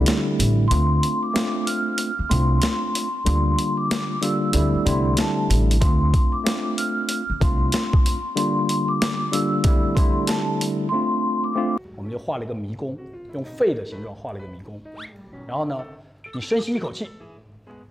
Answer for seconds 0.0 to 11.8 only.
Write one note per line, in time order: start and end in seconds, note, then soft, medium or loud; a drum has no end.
0.00 0.65 D3 loud
0.00 0.65 G3 medium
0.00 0.66 A3 medium
0.00 0.66 C4 medium
0.00 0.66 E4 loud
0.06 snare loud
0.06 closed hi-hat medium
0.39 0.66 A1 medium
0.39 closed hi-hat medium
0.68 0.98 D2 loud
0.68 1.31 A3 medium
0.68 1.31 C4 medium
0.68 1.18 C6 loud
0.68 closed hi-hat medium
0.72 1.32 D4 medium
0.72 1.32 F4 loud
1.03 closed hi-hat medium
1.23 1.64 D6 medium
1.33 2.10 A3 medium
1.33 2.10 C4 medium
1.33 2.11 D4 medium
1.33 2.11 F4 loud
1.33 snare loud
1.33 closed hi-hat medium
1.67 2.27 F6 medium
1.67 closed hi-hat medium
1.98 closed hi-hat loud
2.19 muted upright bass stroke soft
2.29 2.58 C2 loud
2.29 3.06 A3 medium
2.29 3.06 C4 loud
2.29 3.07 D4 medium
2.29 3.07 F4 loud
2.29 3.22 C6 medium
2.29 closed hi-hat medium
2.62 snare loud
2.62 closed hi-hat medium
2.95 closed hi-hat medium
3.25 3.53 D2 loud
3.25 4.16 D3 medium
3.25 4.16 G3 medium
3.25 4.16 A#3 medium
3.25 4.17 D4 medium
3.25 4.17 F4 loud
3.25 3.75 C6 loud
3.25 closed hi-hat medium
3.59 closed hi-hat medium
3.77 4.19 D6 medium
3.91 snare loud
3.91 closed hi-hat loud
4.21 4.52 D3 medium
4.21 4.53 G3 medium
4.21 4.54 A#3 medium
4.21 4.54 D4 medium
4.21 4.55 F4 loud
4.21 4.82 E6 medium
4.21 closed hi-hat medium
4.53 4.71 D2 loud
4.53 4.84 D3 loud
4.53 4.84 G3 medium
4.53 4.84 A3 medium
4.53 4.85 C4 medium
4.53 4.85 E4 loud
4.53 closed hi-hat medium
4.74 muted upright bass stroke soft
4.85 5.13 C2 loud
4.85 5.75 D3 loud
4.85 5.76 G3 medium
4.85 5.76 A3 medium
4.85 5.76 C4 medium
4.85 5.77 E4 loud
4.85 5.15 C6 medium
4.85 closed hi-hat medium
5.17 5.47 A5 medium
5.17 snare loud
5.17 closed hi-hat medium
5.50 5.77 A1 loud
5.50 closed hi-hat medium
5.71 closed hi-hat medium
5.81 6.09 D2 loud
5.81 6.41 A3 medium
5.81 6.42 C4 medium
5.81 6.42 D4 medium
5.81 6.43 F4 loud
5.81 6.30 C6 loud
5.81 kick loud
5.81 closed hi-hat medium
6.14 kick medium
6.14 closed hi-hat medium
6.32 6.74 D6 medium
6.44 7.21 A3 medium
6.44 7.21 C4 loud
6.44 7.21 D4 medium
6.44 7.22 F4 loud
6.44 snare loud
6.44 closed hi-hat loud
6.78 7.38 F6 medium
6.78 closed hi-hat medium
7.09 closed hi-hat loud
7.29 muted upright bass stroke soft
7.40 7.68 C2 medium
7.40 8.17 A3 medium
7.40 8.17 C4 medium
7.40 8.17 D4 medium
7.40 8.18 F4 loud
7.40 8.33 C6 medium
7.40 kick loud
7.40 closed hi-hat medium
7.72 snare loud
7.72 closed hi-hat loud
7.93 kick loud
8.06 closed hi-hat medium
8.35 9.26 D3 medium
8.35 9.26 G3 medium
8.35 9.27 A#3 medium
8.35 9.27 D4 medium
8.35 9.27 F4 loud
8.35 8.86 C6 medium
8.35 closed hi-hat medium
8.69 closed hi-hat medium
8.88 9.30 D6 medium
9.02 snare loud
9.02 closed hi-hat medium
9.31 9.63 D3 medium
9.31 9.63 G3 medium
9.31 9.65 A#3 medium
9.31 9.65 D4 medium
9.31 9.65 F4 loud
9.31 9.93 E6 medium
9.31 closed hi-hat medium
9.64 9.94 D3 loud
9.64 9.95 G3 medium
9.64 9.95 A3 medium
9.64 9.95 C4 medium
9.64 9.96 E4 loud
9.64 kick loud
9.64 closed hi-hat loud
9.95 10.86 D3 loud
9.95 10.86 G3 medium
9.95 10.87 A3 medium
9.95 10.87 C4 medium
9.95 10.87 E4 loud
9.95 10.24 C6 medium
9.95 kick loud
9.95 closed hi-hat medium
10.27 10.57 A5 medium
10.27 snare loud
10.27 closed hi-hat medium
10.61 closed hi-hat medium
10.89 11.52 A3 medium
10.89 11.52 C4 medium
10.89 11.39 C6 loud
10.94 11.53 D4 medium
10.94 11.53 F4 loud
11.44 11.78 D6 medium
11.55 11.78 A3 medium
11.55 11.78 C4 medium
11.55 11.78 D4 medium
11.55 11.78 F4 loud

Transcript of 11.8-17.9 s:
我们就画了一个迷宫，用肺的形状画了一个迷宫，然后呢，你深吸一口气。